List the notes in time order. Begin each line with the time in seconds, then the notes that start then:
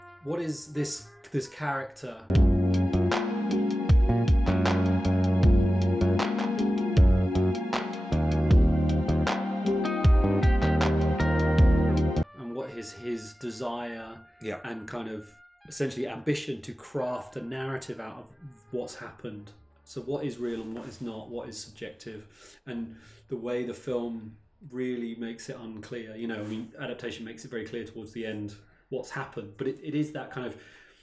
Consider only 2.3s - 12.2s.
Already playing: F#2
2.34 F#3 G#3 A#3 C#4 F4 A#4 F5 G#5, kick, closed hi-hat
2.74 closed hi-hat
2.93 F#2, closed hi-hat
3.12 clap, closed hi-hat
3.49 G#3 A#3 C#4 F#4, closed hi-hat
3.71 closed hi-hat
3.89 muted fingered electric bass stroke, kick, closed hi-hat
4.09 A#2
4.28 kick, closed hi-hat
4.47 F#2, clap, closed hi-hat
4.67 clap, closed hi-hat
4.86 closed hi-hat
5.05 F#2, closed hi-hat
5.24 closed hi-hat
5.42 G#3 A#3 C#4 F4, kick, closed hi-hat
5.82 closed hi-hat
6.01 F#2, closed hi-hat
6.20 clap, closed hi-hat
6.39 clap, closed hi-hat
6.57 G#3 A#3 C#4 F#4, closed hi-hat
6.78 closed hi-hat
6.97 F#2, kick, closed hi-hat
7.35 F#2, closed hi-hat
7.55 closed hi-hat
7.74 clap, closed hi-hat
7.93 closed hi-hat
8.12 D#2, closed hi-hat
8.32 closed hi-hat
8.49 G3 A#3 C4 D#4 F4 C5 G5, kick, closed hi-hat
8.89 closed hi-hat
9.08 D#2, closed hi-hat
9.28 clap, closed hi-hat
9.64 G3 A#3 C4 G4, closed hi-hat
9.85 D#4, closed hi-hat
10.05 muted fingered electric bass stroke, kick, closed hi-hat
10.24 G2
10.43 G4, kick, closed hi-hat
10.62 D#2 G4, clap, closed hi-hat
10.82 clap, closed hi-hat
11.01 closed hi-hat
11.19 D#2 A#4, closed hi-hat
11.39 closed hi-hat
11.57 G3 A#3 C4 F4, kick, closed hi-hat
11.97 closed hi-hat
12.16 D#2, closed hi-hat